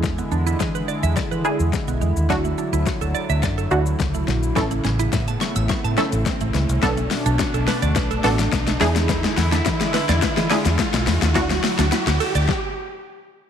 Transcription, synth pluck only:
0, 0, Header, 1, 2, 480
1, 0, Start_track
1, 0, Tempo, 566038
1, 30, Time_signature, 4, 2, 24, 8
1, 11444, End_track
2, 0, Start_track
2, 0, Title_t, "Synth pluck"
2, 0, Program_c, 0, 84
2, 0, Note_on_c, 0, 62, 88
2, 0, Note_on_c, 0, 64, 87
2, 0, Note_on_c, 0, 68, 97
2, 559, Note_off_c, 0, 62, 0
2, 560, Note_off_c, 0, 64, 0
2, 561, Note_off_c, 0, 68, 0
2, 1227, Note_on_c, 0, 62, 83
2, 1228, Note_on_c, 0, 64, 76
2, 1231, Note_on_c, 0, 68, 95
2, 1696, Note_off_c, 0, 62, 0
2, 1697, Note_off_c, 0, 64, 0
2, 1698, Note_off_c, 0, 68, 0
2, 1947, Note_on_c, 0, 62, 90
2, 1949, Note_on_c, 0, 64, 76
2, 1951, Note_on_c, 0, 66, 95
2, 2577, Note_off_c, 0, 62, 0
2, 2578, Note_off_c, 0, 64, 0
2, 2579, Note_off_c, 0, 66, 0
2, 3147, Note_on_c, 0, 62, 81
2, 3149, Note_on_c, 0, 64, 75
2, 3151, Note_on_c, 0, 66, 91
2, 3616, Note_off_c, 0, 62, 0
2, 3617, Note_off_c, 0, 64, 0
2, 3618, Note_off_c, 0, 66, 0
2, 3866, Note_on_c, 0, 61, 88
2, 3869, Note_on_c, 0, 64, 80
2, 3870, Note_on_c, 0, 69, 97
2, 4497, Note_off_c, 0, 61, 0
2, 4498, Note_off_c, 0, 64, 0
2, 4498, Note_off_c, 0, 69, 0
2, 5067, Note_on_c, 0, 61, 81
2, 5069, Note_on_c, 0, 64, 77
2, 5071, Note_on_c, 0, 69, 93
2, 5536, Note_off_c, 0, 61, 0
2, 5537, Note_off_c, 0, 64, 0
2, 5538, Note_off_c, 0, 69, 0
2, 5788, Note_on_c, 0, 59, 88
2, 5790, Note_on_c, 0, 62, 84
2, 5792, Note_on_c, 0, 69, 101
2, 6417, Note_off_c, 0, 59, 0
2, 6419, Note_off_c, 0, 62, 0
2, 6420, Note_off_c, 0, 69, 0
2, 6987, Note_on_c, 0, 59, 87
2, 6989, Note_on_c, 0, 62, 82
2, 6991, Note_on_c, 0, 69, 94
2, 7456, Note_off_c, 0, 59, 0
2, 7457, Note_off_c, 0, 62, 0
2, 7458, Note_off_c, 0, 69, 0
2, 7466, Note_on_c, 0, 62, 93
2, 7468, Note_on_c, 0, 64, 88
2, 7470, Note_on_c, 0, 68, 107
2, 8239, Note_off_c, 0, 62, 0
2, 8240, Note_off_c, 0, 64, 0
2, 8241, Note_off_c, 0, 68, 0
2, 8906, Note_on_c, 0, 62, 90
2, 8908, Note_on_c, 0, 64, 74
2, 8910, Note_on_c, 0, 68, 91
2, 9376, Note_off_c, 0, 62, 0
2, 9377, Note_off_c, 0, 64, 0
2, 9378, Note_off_c, 0, 68, 0
2, 9626, Note_on_c, 0, 62, 86
2, 9628, Note_on_c, 0, 64, 82
2, 9630, Note_on_c, 0, 66, 100
2, 10256, Note_off_c, 0, 62, 0
2, 10257, Note_off_c, 0, 64, 0
2, 10258, Note_off_c, 0, 66, 0
2, 11444, End_track
0, 0, End_of_file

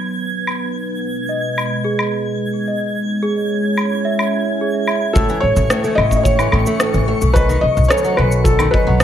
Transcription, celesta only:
0, 0, Header, 1, 2, 480
1, 0, Start_track
1, 0, Tempo, 550459
1, 653, Time_signature, 4, 2, 24, 8
1, 7874, End_track
2, 0, Start_track
2, 0, Title_t, "Celesta"
2, 0, Program_c, 0, 8
2, 843, Control_c, 0, 64, 127
2, 1125, Note_on_c, 0, 75, 63
2, 1357, Note_off_c, 0, 75, 0
2, 1608, Note_on_c, 0, 68, 87
2, 1839, Note_off_c, 0, 68, 0
2, 2334, Note_on_c, 0, 75, 65
2, 2562, Note_off_c, 0, 75, 0
2, 2583, Control_c, 0, 64, 0
2, 2740, Control_c, 0, 64, 127
2, 2813, Note_on_c, 0, 68, 87
2, 3041, Note_off_c, 0, 68, 0
2, 3530, Note_on_c, 0, 76, 79
2, 3760, Note_off_c, 0, 76, 0
2, 4020, Note_on_c, 0, 68, 69
2, 4245, Note_off_c, 0, 68, 0
2, 4255, Note_on_c, 0, 76, 66
2, 4482, Note_off_c, 0, 76, 0
2, 4500, Note_on_c, 0, 69, 94
2, 4505, Control_c, 0, 64, 0
2, 4649, Control_c, 0, 64, 127
2, 4725, Note_off_c, 0, 69, 0
2, 5209, Note_on_c, 0, 76, 73
2, 5439, Note_off_c, 0, 76, 0
2, 5685, Note_on_c, 0, 69, 104
2, 5917, Note_off_c, 0, 69, 0
2, 6409, Note_on_c, 0, 75, 81
2, 6425, Control_c, 0, 64, 0
2, 6577, Control_c, 0, 64, 127
2, 6639, Note_off_c, 0, 75, 0
2, 6888, Note_on_c, 0, 69, 107
2, 7118, Note_off_c, 0, 69, 0
2, 7614, Note_on_c, 0, 75, 76
2, 7841, Note_off_c, 0, 75, 0
2, 7874, End_track
0, 0, End_of_file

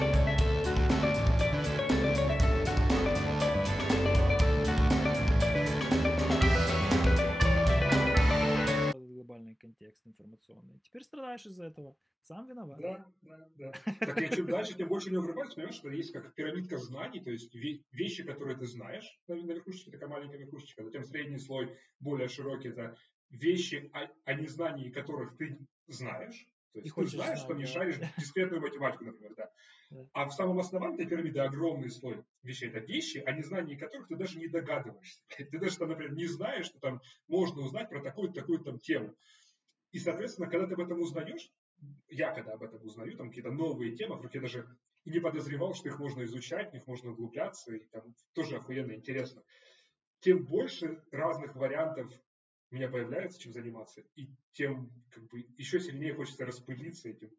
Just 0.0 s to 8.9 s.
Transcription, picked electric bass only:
0, 0, Header, 1, 2, 480
1, 0, Start_track
1, 0, Key_signature, 2, "major"
1, 0, Tempo, 500835
1, 385, Time_signature, 4, 2, 24, 8
1, 8561, End_track
2, 0, Start_track
2, 0, Title_t, "Picked electric bass"
2, 0, Program_c, 0, 34
2, 0, Note_on_c, 0, 37, 77
2, 305, Note_off_c, 0, 37, 0
2, 371, Note_on_c, 0, 38, 77
2, 572, Note_off_c, 0, 38, 0
2, 623, Note_on_c, 0, 38, 78
2, 819, Note_off_c, 0, 38, 0
2, 871, Note_on_c, 0, 38, 91
2, 1064, Note_off_c, 0, 38, 0
2, 1117, Note_on_c, 0, 33, 71
2, 1405, Note_off_c, 0, 33, 0
2, 1460, Note_on_c, 0, 50, 78
2, 1560, Note_off_c, 0, 50, 0
2, 1599, Note_on_c, 0, 38, 75
2, 1691, Note_off_c, 0, 38, 0
2, 1833, Note_on_c, 0, 37, 81
2, 2221, Note_off_c, 0, 37, 0
2, 2303, Note_on_c, 0, 31, 76
2, 2500, Note_off_c, 0, 31, 0
2, 2546, Note_on_c, 0, 31, 84
2, 2742, Note_off_c, 0, 31, 0
2, 2792, Note_on_c, 0, 31, 84
2, 2986, Note_off_c, 0, 31, 0
2, 3019, Note_on_c, 0, 38, 69
2, 3315, Note_off_c, 0, 38, 0
2, 3404, Note_on_c, 0, 43, 89
2, 3496, Note_off_c, 0, 43, 0
2, 3518, Note_on_c, 0, 31, 75
2, 3612, Note_off_c, 0, 31, 0
2, 3756, Note_on_c, 0, 30, 74
2, 4143, Note_off_c, 0, 30, 0
2, 4214, Note_on_c, 0, 38, 85
2, 4416, Note_off_c, 0, 38, 0
2, 4467, Note_on_c, 0, 38, 77
2, 4663, Note_off_c, 0, 38, 0
2, 4702, Note_on_c, 0, 38, 82
2, 4900, Note_off_c, 0, 38, 0
2, 4967, Note_on_c, 0, 33, 76
2, 5253, Note_off_c, 0, 33, 0
2, 5323, Note_on_c, 0, 50, 90
2, 5415, Note_off_c, 0, 50, 0
2, 5453, Note_on_c, 0, 38, 83
2, 5541, Note_off_c, 0, 38, 0
2, 5687, Note_on_c, 0, 39, 81
2, 6070, Note_off_c, 0, 39, 0
2, 6148, Note_on_c, 0, 40, 96
2, 6246, Note_off_c, 0, 40, 0
2, 6278, Note_on_c, 0, 40, 70
2, 6372, Note_off_c, 0, 40, 0
2, 6410, Note_on_c, 0, 40, 75
2, 6499, Note_off_c, 0, 40, 0
2, 6520, Note_on_c, 0, 43, 79
2, 6613, Note_off_c, 0, 43, 0
2, 6640, Note_on_c, 0, 40, 91
2, 6830, Note_off_c, 0, 40, 0
2, 7109, Note_on_c, 0, 52, 81
2, 7206, Note_off_c, 0, 52, 0
2, 7229, Note_on_c, 0, 40, 91
2, 7326, Note_off_c, 0, 40, 0
2, 7350, Note_on_c, 0, 35, 93
2, 7446, Note_off_c, 0, 35, 0
2, 7480, Note_on_c, 0, 37, 91
2, 7669, Note_off_c, 0, 37, 0
2, 7827, Note_on_c, 0, 38, 92
2, 8216, Note_off_c, 0, 38, 0
2, 8320, Note_on_c, 0, 50, 77
2, 8561, Note_off_c, 0, 50, 0
2, 8561, End_track
0, 0, End_of_file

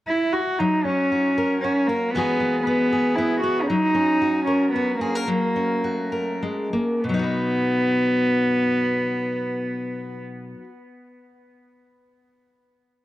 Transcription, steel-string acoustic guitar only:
0, 0, Header, 1, 2, 480
1, 0, Start_track
1, 0, Key_signature, 5, "major"
1, 0, Tempo, 516351
1, 548, Time_signature, 3, 2, 24, 8
1, 3910, Tempo, 542495
1, 5350, Tempo, 597610
1, 6310, Tempo, 627615
1, 10913, End_track
2, 0, Start_track
2, 0, Title_t, "Steel-string acoustic guitar"
2, 0, Program_c, 0, 25
2, 558, Note_on_c, 0, 54, 66
2, 788, Note_on_c, 0, 61, 53
2, 1038, Note_on_c, 0, 66, 49
2, 1280, Note_on_c, 0, 70, 54
2, 1522, Note_off_c, 0, 66, 0
2, 1526, Note_on_c, 0, 66, 55
2, 1746, Note_off_c, 0, 70, 0
2, 1757, Note_on_c, 0, 70, 55
2, 1959, Note_off_c, 0, 61, 0
2, 1964, Note_off_c, 0, 70, 0
2, 1994, Note_on_c, 0, 52, 62
2, 1995, Note_off_c, 0, 54, 0
2, 1999, Note_on_c, 0, 56, 52
2, 2003, Note_on_c, 0, 59, 53
2, 2011, Note_off_c, 0, 66, 0
2, 2015, Note_on_c, 0, 66, 58
2, 2025, Note_on_c, 0, 68, 63
2, 2218, Note_off_c, 0, 56, 0
2, 2229, Note_on_c, 0, 56, 55
2, 2469, Note_off_c, 0, 59, 0
2, 2480, Note_on_c, 0, 59, 54
2, 2708, Note_off_c, 0, 68, 0
2, 2719, Note_on_c, 0, 68, 57
2, 2946, Note_off_c, 0, 59, 0
2, 2958, Note_on_c, 0, 59, 58
2, 3181, Note_off_c, 0, 59, 0
2, 3193, Note_on_c, 0, 59, 55
2, 3400, Note_off_c, 0, 56, 0
2, 3403, Note_off_c, 0, 52, 0
2, 3430, Note_off_c, 0, 59, 0
2, 3434, Note_off_c, 0, 68, 0
2, 3437, Note_on_c, 0, 54, 66
2, 3668, Note_on_c, 0, 61, 57
2, 3917, Note_off_c, 0, 66, 0
2, 3920, Note_on_c, 0, 66, 54
2, 4146, Note_on_c, 0, 70, 52
2, 4393, Note_off_c, 0, 66, 0
2, 4397, Note_on_c, 0, 66, 58
2, 4616, Note_off_c, 0, 70, 0
2, 4623, Note_on_c, 0, 68, 62
2, 4747, Note_off_c, 0, 68, 0
2, 4747, Note_on_c, 0, 70, 47
2, 4826, Note_off_c, 0, 61, 0
2, 4852, Note_off_c, 0, 54, 0
2, 4856, Note_on_c, 0, 54, 66
2, 4862, Note_off_c, 0, 70, 0
2, 5107, Note_on_c, 0, 61, 57
2, 5353, Note_off_c, 0, 66, 0
2, 5356, Note_on_c, 0, 66, 53
2, 5581, Note_on_c, 0, 70, 55
2, 5818, Note_off_c, 0, 54, 0
2, 5825, Note_on_c, 0, 56, 59
2, 6064, Note_off_c, 0, 56, 0
2, 6069, Note_on_c, 0, 58, 55
2, 6279, Note_off_c, 0, 70, 0
2, 6283, Note_off_c, 0, 61, 0
2, 6283, Note_off_c, 0, 66, 0
2, 6314, Note_off_c, 0, 58, 0
2, 6317, Note_on_c, 0, 47, 59
2, 6357, Note_on_c, 0, 54, 56
2, 6394, Note_on_c, 0, 63, 55
2, 6434, Note_on_c, 0, 66, 54
2, 6467, Note_on_c, 0, 71, 50
2, 8994, Note_off_c, 0, 47, 0
2, 9034, Note_off_c, 0, 54, 0
2, 9071, Note_off_c, 0, 63, 0
2, 9110, Note_off_c, 0, 66, 0
2, 9144, Note_off_c, 0, 71, 0
2, 10913, End_track
0, 0, End_of_file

